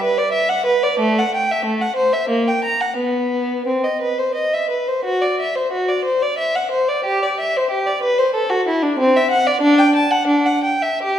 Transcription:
0.03 B4
0.18 D5
0.33 E5
0.49 F#5
0.66 B4
0.83 D5
0.99 A3
1.19 F#5
1.35 G5
1.52 E5
1.65 A3
1.81 F#5
1.96 C5
2.13 E5
2.29 A#3
2.48 G5
2.64 A#5
2.81 F#5
2.97 B3
3.67 C4
3.84 D#5
4.01 B4
4.19 C5
4.35 D#5
4.54 E5
4.70 B4
4.88 C5
5.05 F#4
5.22 D5
5.40 E5
5.55 C5
5.72 F#4
5.89 D5
6.05 C5
6.22 D5
6.38 E5
6.56 F#5
6.71 C5
6.88 D5
7.04 G4
7.23 D5
7.40 E5
7.57 C5
7.70 G4
7.87 D5
8.03 B4
8.19 C5
8.35 A4
8.50 F#4
8.68 E4
8.83 D4
8.99 C4
9.16 E5
9.31 F#5
9.47 D5
9.61 D4
9.79 G5
9.96 A5
10.11 F#5
10.27 D4
10.46 F#5
10.64 G5
10.82 E5
11.03 G4

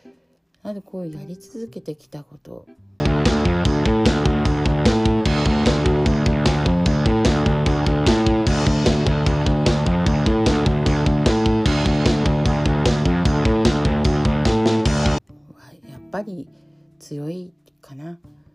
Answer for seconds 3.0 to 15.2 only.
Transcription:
3.05 D2, kick
3.25 D2, kick, snare, china
3.45 F2, kick
3.65 D2, kick, china
3.85 A2, kick
4.05 D2, kick, snare, china
4.25 D2, kick
4.45 D2, kick, china
4.66 D2, kick
4.85 A2, kick, snare, china
5.05 kick
5.25 D2, kick, china, crash
5.46 D2, kick
5.66 D2, kick, snare, china
5.85 D2, kick
6.06 D2, kick, china
6.26 D2, kick
6.45 D2, kick, snare, china
6.66 F2, kick
6.86 D2, kick, china
7.06 A2, kick
7.25 D2, kick, snare, china
7.46 D2, kick
7.66 D2, kick, china
7.87 D2, kick
8.07 A2, kick, snare, china
8.27 kick
8.47 D2, kick, crash, china
8.67 D2, kick
8.86 D2, kick, snare, china
9.07 D2, kick
9.26 D2, kick, china
9.46 D2, kick
9.66 D2, kick, snare, china
9.87 F2, kick
10.06 D2, kick, china
10.26 A2, kick
10.46 D2, kick, snare, china
10.66 D2, kick
10.86 D2, kick, china
11.06 D2, kick
11.26 A2, kick, snare, china
11.46 kick
11.66 D2, kick, china, crash
11.86 D2, kick
12.06 D2, kick, snare, china
12.25 D2, kick
12.45 D2, kick, china
12.66 D2, kick
12.86 D2, kick, snare, china
13.05 F2, kick
13.25 D2, kick, china
13.45 A2, kick
13.65 D2, kick, snare, china
13.85 D2, kick
14.04 D2, kick, china
14.25 D2, kick
14.45 A2, kick, snare
14.66 snare
14.85 D2, kick, crash, china
15.06 kick

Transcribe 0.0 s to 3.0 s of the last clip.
なのでこうやり続けてきたこと